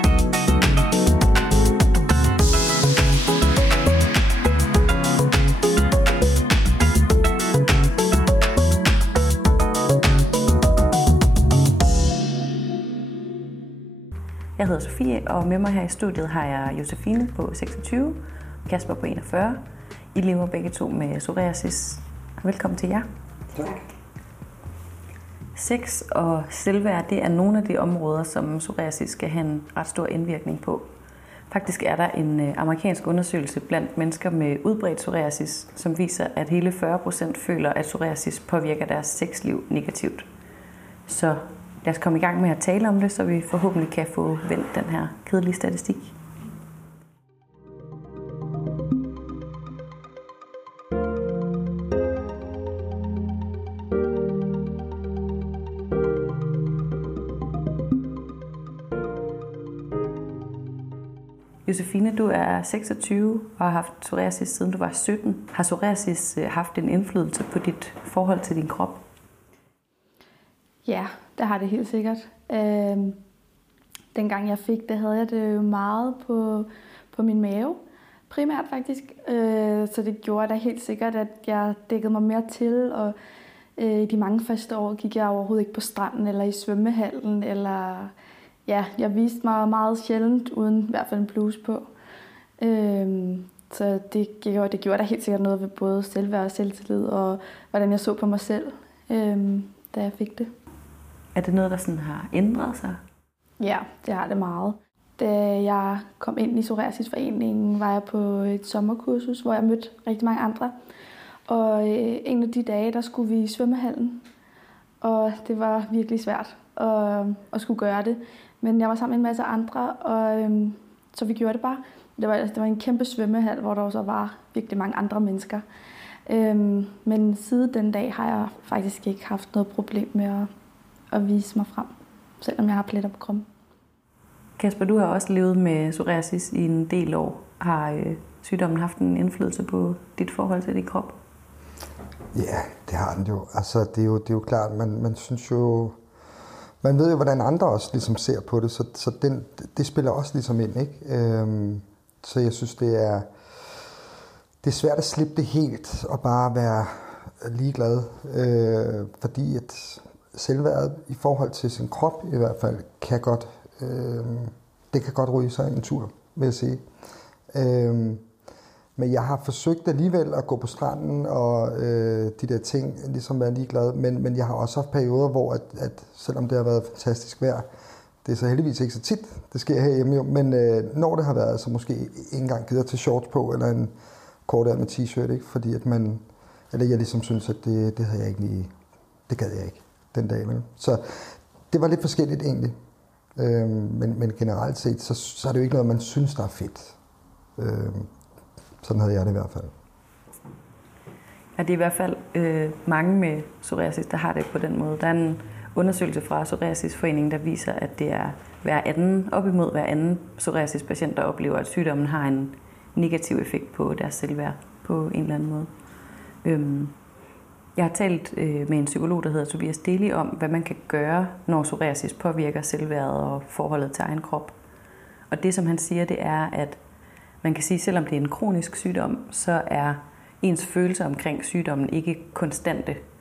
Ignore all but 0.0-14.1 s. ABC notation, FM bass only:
X:1
M:4/4
L:1/16
Q:1/4=102
K:C#m
V:1 name="FM bass" clef=bass
C,,2 z C,, C,2 z D,, G,,,2 G,,,2 z2 =D,,2 | C,,2 z C, C,2 z C,, z2 E,,2 z2 =D,,2 | C,,2 z C, C,2 z C,, z2 C,,2 z B,,, D,, =D,, | C,,2 z C, C,2 z C,, z2 E,,2 z2 =D,,2 |
C,,2 z C, C,2 z D,, D,, C,, z D,, C,, C,, C,2 | C,,2 z12 z2 |]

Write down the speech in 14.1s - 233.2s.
Jeg hedder Sofie, og med mig her i studiet har jeg Josefine på 26 og Kasper på 41. I lever begge to med psoriasis. Velkommen til jer. Tak. Sex og selvværd det er nogle af de områder, som psoriasis skal have en ret stor indvirkning på. Faktisk er der en øh, amerikansk undersøgelse blandt mennesker med udbredt psoriasis, som viser, at hele 40% føler, at psoriasis påvirker deres sexliv negativt. Så lad os komme i gang med at tale om det, så vi forhåbentlig kan få vendt den her kedelige statistik. Du er 26 og har haft psoriasis siden du var 17. Har psoriasis øh, haft en indflydelse på dit forhold til din krop? Ja, det har det helt sikkert. Øh, dengang jeg fik det, havde jeg det jo meget på, på min mave. Primært faktisk. Øh, så det gjorde da helt sikkert, at jeg dækkede mig mere til. Og øh, i de mange første år gik jeg overhovedet ikke på stranden eller i svømmehallen. Eller, ja, jeg viste mig meget sjældent uden i hvert fald en bluse på. Øh, så det gjorde, det gjorde da helt sikkert noget ved både selvværd og selvtillid, og hvordan jeg så på mig selv, øh, da jeg fik det. Er det noget, der sådan har ændret sig? Ja, det har det meget. Da jeg kom ind i Psoriasisforeningen, var jeg på et sommerkursus, hvor jeg mødte rigtig mange andre. Og øh, en af de dage, der skulle vi i svømmehallen. Og det var virkelig svært at, at skulle gøre det. Men jeg var sammen med en masse andre, og øhm, så vi gjorde det bare. Det var, altså, det var en kæmpe svømmehal, hvor der så var virkelig mange andre mennesker. Øhm, men siden den dag har jeg faktisk ikke haft noget problem med at, at vise mig frem, selvom jeg har pletter på kroppen. Kasper, du har også levet med psoriasis i en del år. Har øh, sygdommen haft en indflydelse på dit forhold til din krop? Ja, det har den jo. Altså, det er jo, det er jo klart, man, man synes jo... Man ved jo, hvordan andre også ligesom ser på det, så, så den, det spiller også ligesom ind, ikke? Øhm, så jeg synes, det er, det er svært at slippe det helt og bare være ligeglad, øh, fordi at selvværdet i forhold til sin krop i hvert fald kan godt, øh, det kan godt ryge sig en tur, vil jeg sige. Øh, men jeg har forsøgt alligevel at gå på stranden og øh, de der ting, ligesom være ligeglad. Men, men jeg har også haft perioder, hvor at, at selvom det har været fantastisk vejr, det er så heldigvis ikke så tit, det sker herhjemme jo, men øh, når det har været, så måske ikke engang gider til shorts på, eller en kort med t-shirt, ikke? fordi at man, eller jeg ligesom synes, at det, det havde jeg ikke lige, det gad jeg ikke den dag. Vel? Så det var lidt forskelligt egentlig. Øh, men, men generelt set, så, så er det jo ikke noget, man synes, der er fedt. Øh, sådan havde jeg det i hvert fald. Ja, det er i hvert fald øh, mange med psoriasis, der har det på den måde. Der er en undersøgelse fra Psoriasisforeningen, der viser, at det er hver anden, op imod hver anden psoriasispatient, der oplever, at sygdommen har en negativ effekt på deres selvværd på en eller anden måde. Øhm, jeg har talt øh, med en psykolog, der hedder Tobias Deli, om, hvad man kan gøre, når psoriasis påvirker selvværdet og forholdet til egen krop. Og det, som han siger, det er, at man kan sige, selvom det er en kronisk sygdom, så er ens følelser omkring sygdommen ikke konstante.